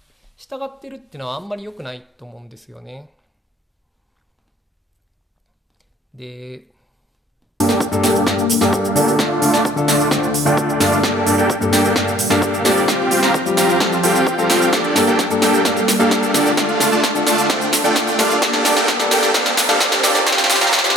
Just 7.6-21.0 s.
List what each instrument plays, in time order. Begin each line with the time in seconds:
Already playing: grand piano G2 A#3 D4 G4 A4, analog synth pad G3 A#3 D4 A4, riser
7.69 supersaw synth A#3 D4 G4 A4 G5, snare, cabasa
7.80 kick, cabasa
7.91 grand piano G2 A#3 D4 G4 A4, cabasa
8.04 supersaw synth A#3 D4 G4 A4 G5, snare, open hi-hat, cabasa
8.16 cabasa
8.26 grand piano G2 A#3 D4 G4 A#4, supersaw synth A#3 D4 G4 A4 F5, kick, snare, cabasa
8.39 cabasa
8.50 open hi-hat, cabasa
8.61 grand piano G2 A#3 D4 G4 A4, supersaw synth A#3 D4 G4 A4 F5, snare, cabasa
8.73 kick, cabasa
8.85 cabasa
8.95 grand piano D3 A3 D4 F4 A4, supersaw synth A#3 D4 G4 A4 D5, open hi-hat, cabasa
9.08 cabasa
9.19 analog synth pad D3 D4 F4, supersaw synth A3 D4 F4 D5 F5, kick, snare, cabasa
9.41 grand piano D3 A3 D4 F4 A4, open hi-hat, cabasa
9.54 supersaw synth A3 D4 F4 D5 A5, snare, cabasa
9.65 kick, cabasa
9.76 grand piano D3 A3 D4 F4 A4, cabasa
9.88 supersaw synth A3 D4 F4 D5 A5, snare, open hi-hat, cabasa
10.00 cabasa
10.11 grand piano D3 A3 D4 F4 C5, supersaw synth D4 F4 D5 G5, kick, snare, cabasa
10.23 cabasa
10.34 open hi-hat, cabasa
10.45 grand piano D3 A3 D4 F4 A4, supersaw synth A3 D4 F4 D5 G5, cabasa
10.57 kick, cabasa
10.70 cabasa
10.80 grand piano G2 A#3 D4 G4 A4, supersaw synth A3 D4 F4 D5 F5, snare, open hi-hat, cabasa
10.93 cabasa
11.03 analog synth pad G3 A#3, supersaw synth A#3 D4 G4 A4 D5, kick, snare, cabasa
11.26 grand piano G2 A#3 D4 G4 A4, open hi-hat, cabasa
11.38 supersaw synth A#3 D4 G4 A4 G5, cabasa
11.50 kick, cabasa
11.61 grand piano G2 A#3 D4 G4 A4, cabasa
11.73 supersaw synth A#3 D4 G4 A4 G5, snare, open hi-hat, cabasa
11.85 cabasa
11.95 grand piano G2 A#3 D4 G4 A#4, supersaw synth A#3 D4 G4 A4 F5, kick, snare, cabasa
12.08 cabasa
12.19 open hi-hat, cabasa
12.30 grand piano G2 A#3 D4 G4 A4, supersaw synth A#3 D4 G4 A4 F5, snare, cabasa
12.42 kick, cabasa
12.54 cabasa
12.64 grand piano G3 C4 F4 G4, supersaw synth A#3 D4 G4 A4 D5, snare, open hi-hat, cabasa
12.77 cabasa
12.88 analog synth pad F3 F4 G4 C5, supersaw synth C4 F4 G4 F5, kick, snare, cabasa
13.11 grand piano G3 C4 F4 G4, open hi-hat, cabasa
13.23 supersaw synth C4 F4 G4 F5 A#5, snare, cabasa
13.34 kick, cabasa
13.45 grand piano G3 C4 F4 G4, cabasa
13.57 supersaw synth C4 F4 G4 F5 A#5, snare, open hi-hat, cabasa
13.69 cabasa
13.80 grand piano G3 C4 F4 A4, supersaw synth A5, kick, snare, cabasa
13.93 cabasa
14.03 grand piano G3 C4 F4 A4, supersaw synth C4 F4 G4 F5 G5, open hi-hat, cabasa
14.16 cabasa
14.27 kick, cabasa
14.38 grand piano G3 C4 F4 A4, supersaw synth C4 F4 G4 F5 A#5, cabasa
14.50 supersaw synth C4 F4 G4 F5 G5, snare, open hi-hat, cabasa
14.62 cabasa
14.73 analog synth pad G3 A#3 D4 A4, supersaw synth A#3 D4 G4 A4 D5, kick, snare, closed hi-hat, cabasa
14.84 closed hi-hat
14.95 grand piano G2 A#3 D4 G4 A4, snare, open hi-hat, cabasa
15.07 supersaw synth A#3 D4 G4 A4 G5, cabasa
15.19 kick, snare, closed hi-hat, cabasa
15.30 grand piano G2 A#3 D4 G4 A4, closed hi-hat, cabasa
15.42 supersaw synth A#3 D4 G4 A4 G5, snare, open hi-hat, cabasa
15.54 closed hi-hat, cabasa
15.65 grand piano G2 A#3 D4 G4 A#4, supersaw synth A#3 D4 G4 A4 F5, kick, snare, closed hi-hat, cabasa
15.77 closed hi-hat, cabasa
15.88 snare, open hi-hat, cabasa
15.99 grand piano G2 A#3 D4 G4 A4, supersaw synth A#3 D4 G4 A4 F5, closed hi-hat, cabasa
16.11 kick, snare, closed hi-hat, cabasa
16.23 closed hi-hat, cabasa
16.34 grand piano D3 A3 D4 F4 A4, supersaw synth A#3 D4 G4 A4 D5, snare, open hi-hat, cabasa
16.46 closed hi-hat, cabasa
16.57 analog synth pad D3 F4, supersaw synth A3 D4 F4 D5 F5, kick, snare, closed hi-hat, cabasa
16.69 closed hi-hat
16.80 grand piano D3 A3 D4 F4 A4, snare, open hi-hat, cabasa
16.92 supersaw synth A3 D4 F4 D5 A5, closed hi-hat, cabasa
17.04 kick, snare, closed hi-hat, cabasa
17.14 grand piano D3 A3 D4 F4 A4, closed hi-hat, cabasa
17.27 supersaw synth A3 D4 F4 D5 A5, snare, open hi-hat, cabasa
17.38 closed hi-hat, cabasa
17.49 grand piano D3 A3 D4 F4 C5, supersaw synth A3 D4 F4 G5, kick, snare, closed hi-hat, cabasa
17.61 closed hi-hat, cabasa
17.73 snare, open hi-hat, cabasa
17.84 grand piano D3 A3 D4 F4 A4, supersaw synth A3 D4 F4 D5 G5, closed hi-hat, cabasa
17.96 kick, snare, closed hi-hat, cabasa
18.07 closed hi-hat, cabasa
18.18 grand piano G2 A#3 D4 G4 A4, supersaw synth A3 D4 F4 D5 F5, snare, open hi-hat, cabasa
18.30 closed hi-hat, cabasa
18.42 analog synth pad G3 A#3, supersaw synth A#3 D4 G4 A4 D5, kick, snare, closed hi-hat, cabasa
18.54 snare, closed hi-hat
18.64 grand piano G2 A#3 D4 G4 A4, snare, open hi-hat, cabasa
18.77 supersaw synth A#3 D4 G4 A4 G5, snare, cabasa
18.88 kick, snare, closed hi-hat, cabasa
18.99 grand piano G2 A#3 D4 G4 A4, snare, closed hi-hat, cabasa
19.11 supersaw synth A#3 D4 G4 A4 G5, snare, open hi-hat, cabasa
19.23 snare, closed hi-hat, cabasa
19.34 grand piano G2 A#3 D4 G4 A#4, supersaw synth A#3 G4 A4, kick, snare, closed hi-hat, cabasa
19.46 snare, closed hi-hat, cabasa
19.57 snare, open hi-hat, cabasa
19.68 grand piano G2 A#3 D4 G4 A4, supersaw synth A#3 D4 G4 A4 F5, snare, cabasa
19.80 kick, snare, closed hi-hat, cabasa
19.92 snare, closed hi-hat, cabasa
20.03 grand piano G3 C4 F4 G4, supersaw synth A#3 D4 G4 A4 D5, snare, open hi-hat, cabasa
20.15 snare, closed hi-hat, cabasa
20.27 analog synth pad F3 F4 G4 C5, supersaw synth C4 F4 G4 F5 G5, kick, snare, closed hi-hat, cabasa
20.32 snare
20.38 snare, closed hi-hat, cabasa
20.44 snare
20.49 grand piano G3 C4 F4 G4, snare, open hi-hat, cabasa
20.55 snare
20.61 supersaw synth C4 F4 G4 F5 A#5, snare, closed hi-hat, cabasa
20.67 snare
20.73 kick, snare, closed hi-hat, cabasa
20.78 snare
20.84 grand piano G3 C4 F4 G4, snare, closed hi-hat, cabasa
20.90 snare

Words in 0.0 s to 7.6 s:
従ってるっていうのはあんまり良くないと思うんですよね。で、